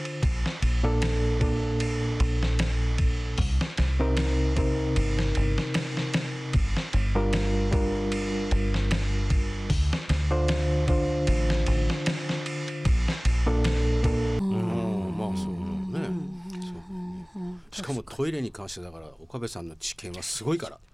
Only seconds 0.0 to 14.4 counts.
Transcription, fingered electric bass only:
0, 0, Header, 1, 2, 480
1, 0, Start_track
1, 0, Key_signature, -2, "minor"
1, 0, Tempo, 789474
1, 137, Time_signature, 4, 2, 24, 8
1, 8750, End_track
2, 0, Start_track
2, 0, Title_t, "Fingered electric bass"
2, 0, Program_c, 0, 33
2, 139, Note_on_c, 0, 34, 90
2, 256, Note_off_c, 0, 34, 0
2, 376, Note_on_c, 0, 34, 90
2, 1316, Note_off_c, 0, 34, 0
2, 1336, Note_on_c, 0, 34, 100
2, 2036, Note_off_c, 0, 34, 0
2, 2056, Note_on_c, 0, 36, 98
2, 2174, Note_off_c, 0, 36, 0
2, 2300, Note_on_c, 0, 36, 93
2, 2998, Note_off_c, 0, 36, 0
2, 3018, Note_on_c, 0, 31, 95
2, 3232, Note_off_c, 0, 31, 0
2, 3262, Note_on_c, 0, 31, 92
2, 3377, Note_off_c, 0, 31, 0
2, 3977, Note_on_c, 0, 31, 96
2, 4095, Note_off_c, 0, 31, 0
2, 4216, Note_on_c, 0, 31, 94
2, 5156, Note_off_c, 0, 31, 0
2, 5177, Note_on_c, 0, 31, 97
2, 5876, Note_off_c, 0, 31, 0
2, 5898, Note_on_c, 0, 38, 101
2, 6015, Note_off_c, 0, 38, 0
2, 6137, Note_on_c, 0, 38, 94
2, 6836, Note_off_c, 0, 38, 0
2, 6856, Note_on_c, 0, 33, 99
2, 7071, Note_off_c, 0, 33, 0
2, 7098, Note_on_c, 0, 33, 95
2, 7215, Note_off_c, 0, 33, 0
2, 7815, Note_on_c, 0, 34, 100
2, 7934, Note_off_c, 0, 34, 0
2, 8054, Note_on_c, 0, 34, 93
2, 8750, Note_off_c, 0, 34, 0
2, 8750, End_track
0, 0, End_of_file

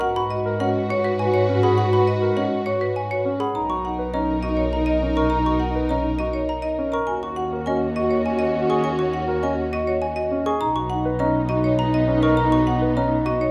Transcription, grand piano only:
0, 0, Header, 1, 2, 480
1, 0, Start_track
1, 0, Key_signature, 5, "major"
1, 0, Tempo, 588235
1, 16, Time_signature, 3, 2, 24, 8
1, 11020, End_track
2, 0, Start_track
2, 0, Title_t, "Grand piano"
2, 0, Program_c, 0, 0
2, 133, Note_on_c, 0, 66, 68
2, 290, Note_off_c, 0, 66, 0
2, 372, Note_on_c, 0, 70, 75
2, 490, Note_on_c, 0, 61, 69
2, 530, Note_off_c, 0, 70, 0
2, 649, Note_off_c, 0, 61, 0
2, 732, Note_on_c, 0, 66, 76
2, 890, Note_off_c, 0, 66, 0
2, 1212, Note_on_c, 0, 61, 68
2, 1331, Note_on_c, 0, 68, 80
2, 1370, Note_off_c, 0, 61, 0
2, 1490, Note_off_c, 0, 68, 0
2, 1573, Note_on_c, 0, 66, 66
2, 1730, Note_off_c, 0, 66, 0
2, 1811, Note_on_c, 0, 70, 63
2, 1932, Note_on_c, 0, 61, 68
2, 1969, Note_off_c, 0, 70, 0
2, 2090, Note_off_c, 0, 61, 0
2, 2173, Note_on_c, 0, 66, 69
2, 2330, Note_off_c, 0, 66, 0
2, 2653, Note_on_c, 0, 61, 61
2, 2773, Note_on_c, 0, 68, 77
2, 2810, Note_off_c, 0, 61, 0
2, 2930, Note_off_c, 0, 68, 0
2, 3017, Note_on_c, 0, 66, 61
2, 3172, Note_off_c, 0, 66, 0
2, 3254, Note_on_c, 0, 71, 59
2, 3377, Note_on_c, 0, 61, 65
2, 3411, Note_off_c, 0, 71, 0
2, 3532, Note_off_c, 0, 61, 0
2, 3617, Note_on_c, 0, 66, 61
2, 3772, Note_off_c, 0, 66, 0
2, 4097, Note_on_c, 0, 61, 57
2, 4216, Note_on_c, 0, 70, 79
2, 4252, Note_off_c, 0, 61, 0
2, 4371, Note_off_c, 0, 70, 0
2, 4456, Note_on_c, 0, 66, 62
2, 4612, Note_off_c, 0, 66, 0
2, 4695, Note_on_c, 0, 71, 60
2, 4815, Note_on_c, 0, 61, 62
2, 4851, Note_off_c, 0, 71, 0
2, 4971, Note_off_c, 0, 61, 0
2, 5056, Note_on_c, 0, 66, 65
2, 5211, Note_off_c, 0, 66, 0
2, 5536, Note_on_c, 0, 61, 62
2, 5656, Note_on_c, 0, 70, 78
2, 5691, Note_off_c, 0, 61, 0
2, 5811, Note_off_c, 0, 70, 0
2, 5900, Note_on_c, 0, 66, 64
2, 6053, Note_off_c, 0, 66, 0
2, 6141, Note_on_c, 0, 70, 61
2, 6256, Note_on_c, 0, 61, 64
2, 6293, Note_off_c, 0, 70, 0
2, 6411, Note_off_c, 0, 61, 0
2, 6495, Note_on_c, 0, 66, 65
2, 6651, Note_off_c, 0, 66, 0
2, 6976, Note_on_c, 0, 61, 58
2, 7095, Note_on_c, 0, 68, 76
2, 7131, Note_off_c, 0, 61, 0
2, 7251, Note_off_c, 0, 68, 0
2, 7333, Note_on_c, 0, 66, 66
2, 7490, Note_off_c, 0, 66, 0
2, 7572, Note_on_c, 0, 70, 65
2, 7693, Note_on_c, 0, 61, 65
2, 7730, Note_off_c, 0, 70, 0
2, 7850, Note_off_c, 0, 61, 0
2, 7937, Note_on_c, 0, 66, 72
2, 8092, Note_off_c, 0, 66, 0
2, 8416, Note_on_c, 0, 61, 64
2, 8536, Note_on_c, 0, 68, 86
2, 8571, Note_off_c, 0, 61, 0
2, 8692, Note_off_c, 0, 68, 0
2, 8776, Note_on_c, 0, 66, 65
2, 8932, Note_off_c, 0, 66, 0
2, 9019, Note_on_c, 0, 71, 73
2, 9137, Note_on_c, 0, 61, 71
2, 9172, Note_off_c, 0, 71, 0
2, 9292, Note_off_c, 0, 61, 0
2, 9377, Note_on_c, 0, 66, 69
2, 9532, Note_off_c, 0, 66, 0
2, 9855, Note_on_c, 0, 61, 67
2, 9977, Note_on_c, 0, 70, 91
2, 10011, Note_off_c, 0, 61, 0
2, 10132, Note_off_c, 0, 70, 0
2, 10216, Note_on_c, 0, 66, 72
2, 10371, Note_off_c, 0, 66, 0
2, 10458, Note_on_c, 0, 71, 69
2, 10580, Note_on_c, 0, 61, 68
2, 10612, Note_off_c, 0, 71, 0
2, 10733, Note_off_c, 0, 61, 0
2, 10817, Note_on_c, 0, 66, 77
2, 10972, Note_off_c, 0, 66, 0
2, 11020, End_track
0, 0, End_of_file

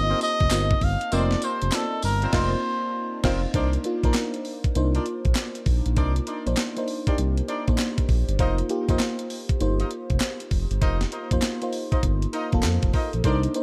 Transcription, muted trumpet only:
0, 0, Header, 1, 2, 480
1, 0, Start_track
1, 0, Tempo, 606061
1, 885, Time_signature, 4, 2, 24, 8
1, 10789, End_track
2, 0, Start_track
2, 0, Title_t, "Muted trumpet"
2, 0, Program_c, 0, 59
2, 0, Note_on_c, 0, 75, 108
2, 173, Note_off_c, 0, 75, 0
2, 179, Note_on_c, 0, 75, 110
2, 666, Note_on_c, 0, 77, 92
2, 678, Note_off_c, 0, 75, 0
2, 901, Note_on_c, 0, 74, 95
2, 913, Note_off_c, 0, 77, 0
2, 1142, Note_on_c, 0, 72, 92
2, 1154, Note_off_c, 0, 74, 0
2, 1382, Note_on_c, 0, 69, 87
2, 1394, Note_off_c, 0, 72, 0
2, 1614, Note_off_c, 0, 69, 0
2, 1621, Note_on_c, 0, 70, 88
2, 1859, Note_on_c, 0, 72, 88
2, 1870, Note_off_c, 0, 70, 0
2, 2572, Note_off_c, 0, 72, 0
2, 10789, End_track
0, 0, End_of_file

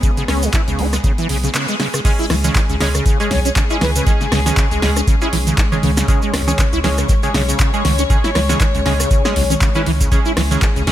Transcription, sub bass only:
0, 0, Header, 1, 2, 480
1, 0, Start_track
1, 0, Tempo, 504202
1, 30, Time_signature, 4, 2, 24, 8
1, 10393, End_track
2, 0, Start_track
2, 0, Title_t, "Sub bass"
2, 0, Program_c, 0, 38
2, 271, Note_on_c, 0, 37, 96
2, 458, Note_off_c, 0, 37, 0
2, 646, Note_on_c, 0, 37, 98
2, 724, Note_off_c, 0, 37, 0
2, 750, Note_on_c, 0, 37, 82
2, 937, Note_off_c, 0, 37, 0
2, 1232, Note_on_c, 0, 35, 95
2, 1418, Note_off_c, 0, 35, 0
2, 2191, Note_on_c, 0, 37, 100
2, 2378, Note_off_c, 0, 37, 0
2, 2567, Note_on_c, 0, 37, 99
2, 2645, Note_off_c, 0, 37, 0
2, 2672, Note_on_c, 0, 37, 82
2, 2858, Note_off_c, 0, 37, 0
2, 3151, Note_on_c, 0, 35, 96
2, 3338, Note_off_c, 0, 35, 0
2, 3632, Note_on_c, 0, 37, 92
2, 3818, Note_off_c, 0, 37, 0
2, 4111, Note_on_c, 0, 37, 98
2, 4298, Note_off_c, 0, 37, 0
2, 4487, Note_on_c, 0, 37, 102
2, 4565, Note_off_c, 0, 37, 0
2, 4591, Note_on_c, 0, 37, 85
2, 4778, Note_off_c, 0, 37, 0
2, 5072, Note_on_c, 0, 35, 93
2, 5258, Note_off_c, 0, 35, 0
2, 5551, Note_on_c, 0, 37, 91
2, 5738, Note_off_c, 0, 37, 0
2, 6031, Note_on_c, 0, 37, 98
2, 6218, Note_off_c, 0, 37, 0
2, 6407, Note_on_c, 0, 37, 105
2, 6485, Note_off_c, 0, 37, 0
2, 6512, Note_on_c, 0, 37, 83
2, 6698, Note_off_c, 0, 37, 0
2, 6992, Note_on_c, 0, 35, 95
2, 7178, Note_off_c, 0, 35, 0
2, 7472, Note_on_c, 0, 37, 98
2, 7658, Note_off_c, 0, 37, 0
2, 7951, Note_on_c, 0, 37, 101
2, 8138, Note_off_c, 0, 37, 0
2, 8327, Note_on_c, 0, 37, 102
2, 8404, Note_off_c, 0, 37, 0
2, 8431, Note_on_c, 0, 37, 83
2, 8618, Note_off_c, 0, 37, 0
2, 8911, Note_on_c, 0, 35, 77
2, 9098, Note_off_c, 0, 35, 0
2, 9391, Note_on_c, 0, 37, 84
2, 9578, Note_off_c, 0, 37, 0
2, 9871, Note_on_c, 0, 37, 100
2, 10058, Note_off_c, 0, 37, 0
2, 10247, Note_on_c, 0, 37, 99
2, 10325, Note_off_c, 0, 37, 0
2, 10351, Note_on_c, 0, 37, 83
2, 10393, Note_off_c, 0, 37, 0
2, 10393, End_track
0, 0, End_of_file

